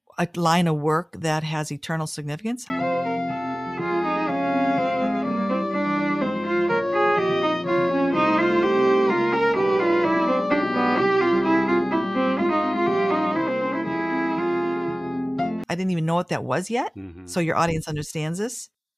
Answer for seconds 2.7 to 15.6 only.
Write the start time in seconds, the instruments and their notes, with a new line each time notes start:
Already playing: grand piano F2 C3 F3 C4, violin E5
2.80 grand piano F2, cello C5, violin F5
2.93 grand piano C3
3.05 grand piano C4, cello A#4
3.17 grand piano F3
3.29 grand piano F2, cello A4
3.42 grand piano C3
3.54 grand piano C4
3.66 grand piano F3
3.79 grand piano F2, cello F4, violin G#4
3.91 grand piano G#3
4.03 grand piano C4, cello D#4
4.16 grand piano G#3
4.28 grand piano F2, cello C#4, violin F5
4.41 grand piano C3
4.53 grand piano C4
4.65 grand piano G#3
4.77 grand piano F2, cello C4
4.90 grand piano C3
5.01 cello G#3, grand piano C4
5.14 grand piano G#3
5.25 grand piano G2, cello A#3, violin D5
5.38 grand piano G3
5.49 cello C4, grand piano E4
5.61 grand piano G3
5.73 grand piano G2, cello D4
5.85 grand piano E3
5.97 grand piano E4
6.09 grand piano G3
6.21 grand piano G#2, cello C4, violin C5
6.34 grand piano F3
6.45 cello F4, grand piano F4
6.58 grand piano F3
6.69 grand piano A#1, cello A#4, violin C#5
6.82 grand piano F3
6.93 grand piano F4, cello G#4
7.05 grand piano F3
7.17 grand piano A#1, cello G4, violin D#5
7.29 grand piano F2
7.42 cello D#4, grand piano F4
7.53 grand piano F3
7.65 grand piano A#1, cello F4, violin C#5
7.78 grand piano F2
7.89 cello C#4, grand piano F4
8.01 grand piano F3
8.13 grand piano C2, cello D#4, violin C5
8.26 grand piano A3
8.38 grand piano D#4, cello F4
8.49 grand piano A3
8.62 grand piano C2, cello G4
8.73 grand piano C3
8.85 grand piano D#4
8.97 grand piano A3
9.09 grand piano C#2, cello F4, violin A#4
9.20 grand piano A#3
9.32 grand piano C#4, cello A#4
9.45 grand piano A#3
9.56 grand piano B1, cello G4, violin B4
9.68 grand piano G#3
9.80 grand piano D4, cello F4
9.92 grand piano G#3
10.03 grand piano B1, cello E4, violin D5
10.16 grand piano B2
10.27 cello C4, grand piano D4
10.39 grand piano G#3
10.50 grand piano B1, cello D4, violin G4
10.63 grand piano B2
10.74 cello B3, grand piano D4
10.86 grand piano G#3
10.97 grand piano C2, cello G4
11.09 grand piano G3
11.20 grand piano C4, cello F4
11.33 grand piano G3
11.43 grand piano C2, cello E4, violin G#4
11.56 grand piano G2
11.68 grand piano C4, cello F4
11.81 grand piano G3
11.91 grand piano A#2, cello E4, violin G4
12.04 grand piano G3
12.15 grand piano C4, cello C4
12.27 grand piano G3
12.39 grand piano G#2, cello F4, violin F4
12.51 grand piano G#3, cello D#4
12.63 grand piano C4
12.75 grand piano G#3, cello F4
12.86 grand piano A#1, cello G4
12.99 grand piano G3
13.10 grand piano C#4, cello D#4
13.23 grand piano G3
13.35 grand piano C2, cello E4, violin C5
13.48 grand piano A#3, cello C4
13.61 grand piano C#4
13.73 grand piano A#3, cello E4
13.86 grand piano F2, cello E4, violin G#4
13.99 grand piano G#3
14.12 grand piano C4
14.24 grand piano G#3
14.37 grand piano F2, cello F4
14.50 grand piano C3
14.62 grand piano C4
14.75 grand piano G#3
14.87 grand piano F2
15.01 grand piano C3
15.13 grand piano C4
15.26 grand piano G#3
15.38 grand piano F2, cello A3, violin F5
15.51 grand piano A3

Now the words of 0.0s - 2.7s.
A line of work that has eternal significance.